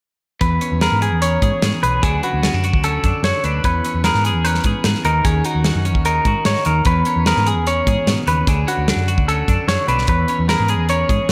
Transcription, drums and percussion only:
0.41 kick, closed hi-hat
0.61 closed hi-hat
0.81 snare, closed hi-hat
1.02 closed hi-hat
1.22 closed hi-hat
1.42 kick, closed hi-hat
1.62 snare, closed hi-hat
1.83 closed hi-hat
2.03 kick, closed hi-hat
2.23 closed hi-hat
2.43 snare, closed hi-hat
2.64 closed hi-hat
2.73 kick
2.84 closed hi-hat
3.04 kick, closed hi-hat
3.24 snare, closed hi-hat
3.44 closed hi-hat
3.64 kick, closed hi-hat
3.85 closed hi-hat
4.04 snare, closed hi-hat
4.14 snare
4.25 closed hi-hat
4.45 closed hi-hat
4.55 snare
4.64 kick, closed hi-hat
4.84 snare, closed hi-hat
4.95 snare
5.05 closed hi-hat
5.25 kick, closed hi-hat
5.44 closed hi-hat
5.64 snare, closed hi-hat
5.85 closed hi-hat
5.95 kick
6.05 closed hi-hat
6.25 kick, closed hi-hat
6.45 snare, closed hi-hat
6.56 snare
6.65 closed hi-hat
6.85 kick, closed hi-hat
7.05 closed hi-hat
7.26 snare, closed hi-hat
7.36 snare
7.46 closed hi-hat
7.67 closed hi-hat
7.87 kick, closed hi-hat
8.07 snare, closed hi-hat
8.27 closed hi-hat
8.47 kick, closed hi-hat
8.68 closed hi-hat
8.88 snare, closed hi-hat
9.08 closed hi-hat
9.18 kick
9.29 closed hi-hat
9.48 kick, closed hi-hat
9.69 snare, closed hi-hat
9.88 closed hi-hat
9.98 snare
10.07 kick, closed hi-hat
10.28 closed hi-hat
10.49 snare, closed hi-hat
10.68 closed hi-hat
10.89 closed hi-hat
11.09 kick, closed hi-hat

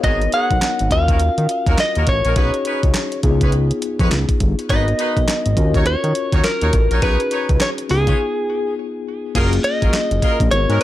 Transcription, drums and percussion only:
0.04 kick, closed hi-hat
0.22 closed hi-hat
0.32 closed hi-hat
0.51 kick, closed hi-hat
0.62 snare, clap, closed hi-hat
0.79 closed hi-hat
0.91 kick, closed hi-hat
1.08 kick, closed hi-hat
1.20 closed hi-hat
1.38 closed hi-hat
1.49 closed hi-hat
1.67 kick, closed hi-hat
1.78 snare, clap, closed hi-hat
1.95 closed hi-hat
2.07 kick, closed hi-hat
2.25 closed hi-hat
2.36 kick, closed hi-hat
2.54 closed hi-hat
2.65 closed hi-hat
2.83 kick, closed hi-hat
2.94 snare, clap, closed hi-hat
3.12 closed hi-hat
3.23 kick, closed hi-hat
3.41 kick, closed hi-hat
3.52 closed hi-hat
3.71 closed hi-hat
3.82 closed hi-hat
3.99 kick, closed hi-hat
4.11 snare, clap, closed hi-hat
4.29 kick, closed hi-hat
4.40 kick, closed hi-hat
4.59 closed hi-hat
4.70 kick, closed hi-hat
4.88 closed hi-hat
4.99 closed hi-hat
5.17 kick, closed hi-hat
5.28 snare, clap, closed hi-hat
5.46 closed hi-hat
5.57 kick, closed hi-hat
5.74 kick, closed hi-hat
5.86 closed hi-hat
6.04 closed hi-hat
6.15 closed hi-hat
6.33 kick, closed hi-hat
6.44 snare, clap, closed hi-hat
6.61 closed hi-hat
6.73 kick, closed hi-hat
6.91 closed hi-hat
7.02 kick, closed hi-hat
7.20 closed hi-hat
7.31 closed hi-hat
7.49 kick, closed hi-hat
7.60 snare, clap, closed hi-hat
7.78 closed hi-hat
7.89 open hi-hat
8.07 kick, closed hi-hat
9.35 kick, closed hi-hat, crash
9.53 closed hi-hat
9.64 closed hi-hat
9.82 kick, closed hi-hat
9.93 snare, clap, closed hi-hat
10.11 closed hi-hat
10.22 kick, closed hi-hat
10.40 kick, closed hi-hat
10.52 closed hi-hat
10.70 closed hi-hat

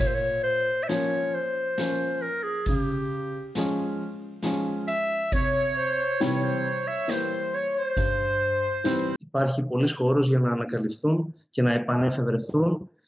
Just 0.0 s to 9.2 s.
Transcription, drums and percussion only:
0.00 kick, ride
0.89 snare, ride
1.78 snare, ride
2.66 kick, ride
3.55 snare, ride
4.43 snare, ride
4.88 ride
5.32 kick, ride
6.21 snare, ride
7.09 snare, ride
7.97 kick, ride
8.85 snare, ride

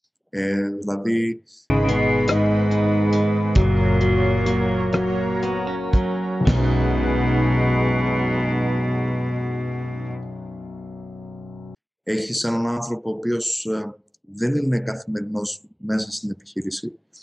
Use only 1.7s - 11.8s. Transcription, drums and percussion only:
1.89 closed hi-hat
2.28 cross-stick, closed hi-hat
2.71 closed hi-hat
3.13 closed hi-hat
3.55 kick, closed hi-hat
4.01 closed hi-hat
4.46 closed hi-hat
4.93 cross-stick, closed hi-hat
5.43 cross-stick, closed hi-hat
5.93 kick, closed hi-hat
6.47 kick, snare, crash

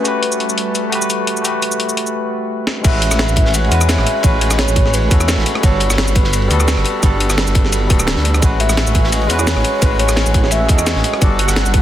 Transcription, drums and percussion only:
0.05 closed hi-hat, cabasa
0.23 closed hi-hat
0.32 cabasa
0.40 closed hi-hat
0.49 cabasa
0.58 closed hi-hat
0.75 closed hi-hat, cabasa
0.92 closed hi-hat
1.02 cabasa
1.10 closed hi-hat, cabasa
1.27 closed hi-hat
1.37 cabasa
1.45 closed hi-hat, cabasa
1.62 closed hi-hat, cabasa
1.72 cabasa
1.80 closed hi-hat
1.89 cabasa
1.97 closed hi-hat
2.07 cabasa
2.67 snare
2.84 kick, closed hi-hat, crash, ride, cabasa
3.02 closed hi-hat, ride
3.11 cross-stick, snare, cabasa
3.19 snare, closed hi-hat, ride
3.29 cabasa
3.36 kick, closed hi-hat, ride
3.45 snare
3.54 closed hi-hat, ride, cabasa
3.64 ride
3.72 closed hi-hat, ride, cabasa
3.81 cross-stick, cabasa
3.89 snare, closed hi-hat, ride, cabasa
3.98 cross-stick, snare
4.06 closed hi-hat, ride
4.23 kick, closed hi-hat, ride, cabasa
4.41 closed hi-hat, ride
4.49 cross-stick, snare, cabasa
4.58 snare, closed hi-hat, ride
4.68 cabasa
4.76 kick, closed hi-hat, ride
4.86 snare
4.94 closed hi-hat, ride, cabasa
5.11 kick, closed hi-hat, ride, cabasa
5.20 cross-stick, cabasa
5.28 snare, closed hi-hat, ride, cabasa
5.38 snare
5.46 closed hi-hat, ride
5.55 cross-stick, ride
5.63 kick, closed hi-hat, ride, cabasa
5.80 closed hi-hat, ride
5.90 cross-stick, snare, cabasa
5.98 snare, closed hi-hat, ride
6.08 cabasa
6.15 kick, closed hi-hat, ride
6.24 snare
6.33 closed hi-hat, ride, cabasa
6.42 ride
6.51 closed hi-hat, ride, cabasa
6.60 cross-stick, cabasa
6.68 snare, closed hi-hat, ride, cabasa
6.77 cross-stick, snare
6.84 closed hi-hat, ride
7.03 kick, closed hi-hat, ride, cabasa
7.20 closed hi-hat, ride
7.29 cross-stick, snare, cabasa
7.37 snare, closed hi-hat, ride
7.47 cabasa
7.55 kick, closed hi-hat, ride
7.65 snare
7.72 closed hi-hat, ride, cabasa
7.90 kick, closed hi-hat, ride, cabasa
7.99 cross-stick, cabasa
8.07 snare, closed hi-hat, ride, cabasa
8.17 snare
8.25 closed hi-hat, ride
8.34 cross-stick, cabasa
8.42 kick, closed hi-hat, ride, cabasa
8.60 closed hi-hat, ride
8.69 cross-stick, snare, cabasa
8.77 snare, closed hi-hat, ride
8.87 cabasa
8.95 kick, closed hi-hat, ride
9.04 snare
9.12 closed hi-hat, ride, cabasa
9.21 ride
9.30 closed hi-hat, ride, cabasa
9.39 cross-stick, cabasa
9.47 snare, closed hi-hat, ride, cabasa
9.56 cross-stick, snare
9.64 closed hi-hat, ride
9.82 kick, closed hi-hat, ride, cabasa
9.99 closed hi-hat, ride
10.09 cross-stick, snare, cabasa
10.16 snare, closed hi-hat, ride
10.26 cabasa
10.34 kick, closed hi-hat, ride
10.44 snare
10.51 closed hi-hat, ride, cabasa
10.68 kick, closed hi-hat, ride, cabasa
10.79 cross-stick, cabasa
10.86 snare, closed hi-hat, ride, cabasa
10.96 snare
11.04 closed hi-hat, ride
11.13 cross-stick, ride
11.22 kick, closed hi-hat, ride, cabasa
11.39 closed hi-hat, ride
11.48 cross-stick, snare, cabasa
11.56 snare, closed hi-hat, ride
11.66 cabasa
11.74 kick, closed hi-hat, ride

